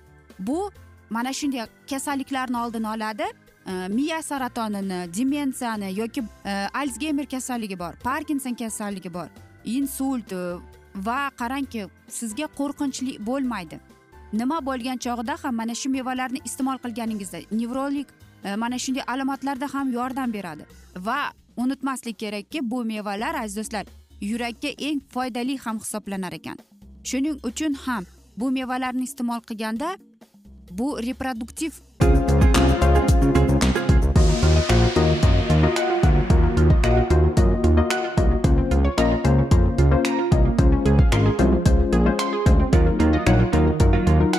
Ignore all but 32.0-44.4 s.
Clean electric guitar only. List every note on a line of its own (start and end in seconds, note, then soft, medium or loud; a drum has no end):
32.01 32.14 C4 medium
32.01 32.14 F4 medium
32.01 32.13 G#4 loud
32.15 muted clean electric guitar stroke medium
32.28 muted clean electric guitar stroke soft
32.41 32.52 C4 medium
32.41 32.52 F4 medium
32.41 32.52 G#4 medium
32.55 32.68 C4 medium
32.55 32.68 F4 medium
32.55 32.67 G#4 loud
32.68 muted clean electric guitar stroke soft
32.82 muted clean electric guitar stroke soft
32.95 33.06 C4 medium
32.95 33.06 F4 medium
32.95 33.05 G#4 medium
33.08 muted clean electric guitar stroke soft
33.22 muted clean electric guitar stroke medium
33.35 33.48 C4 loud
33.35 33.48 F4 loud
33.35 33.47 G#4 loud
33.49 muted clean electric guitar stroke soft
33.62 muted clean electric guitar stroke soft
33.75 33.87 C4 medium
33.75 33.88 F4 medium
33.75 33.88 G#4 medium
33.89 33.99 C4 medium
33.89 33.99 F4 medium
33.89 34.00 G#4 medium
34.02 muted clean electric guitar stroke soft
42.73 42.86 F#3 medium
42.73 42.86 A#3 medium
42.73 42.86 F4 medium
42.99 43.10 F#3 medium
42.99 43.10 A#3 medium
42.99 43.10 F4 medium
43.13 43.24 F#3 medium
43.13 43.23 A#3 medium
43.13 43.23 F4 medium
43.40 muted clean electric guitar stroke soft
43.53 43.66 F#3 medium
43.53 43.66 A#3 medium
43.53 43.65 F4 medium
43.80 muted clean electric guitar stroke soft
43.93 44.05 F#3 medium
43.93 44.06 A#3 medium
43.93 44.06 F4 medium
44.07 44.17 F#3 medium
44.07 44.17 A#3 medium
44.07 44.17 F4 medium
44.34 muted clean electric guitar stroke soft